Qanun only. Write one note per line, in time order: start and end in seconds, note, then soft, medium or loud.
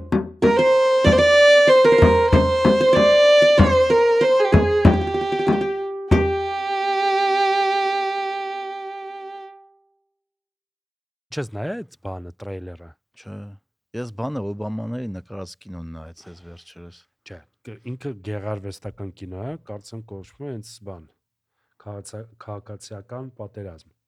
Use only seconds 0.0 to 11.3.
0.00 0.24 C5 medium
0.42 1.55 A#4 medium
0.59 1.64 C5 medium
1.04 1.18 D5 medium
1.18 2.17 D5 medium
1.67 1.91 C5 medium
1.84 1.98 A#4 medium
1.92 2.33 C5 medium
1.98 3.11 A#4 medium
2.33 2.80 C5 medium
2.81 3.57 C5 medium
2.93 3.42 D5 medium
3.42 4.41 D5 medium
3.58 4.21 C5 medium
3.90 5.03 A#4 medium
4.21 5.26 C5 medium
4.52 4.92 G#4 medium
4.86 4.93 G4 medium
4.93 5.01 G4 soft
5.01 5.07 G4 soft
5.07 5.14 G4 soft
5.14 5.21 G4 soft
5.21 5.32 G4 soft
5.32 5.39 G4 soft
5.39 5.46 G4 soft
5.47 5.52 G4 soft
5.53 5.61 G4 soft
5.61 6.12 G4 soft
6.12 9.66 G4 medium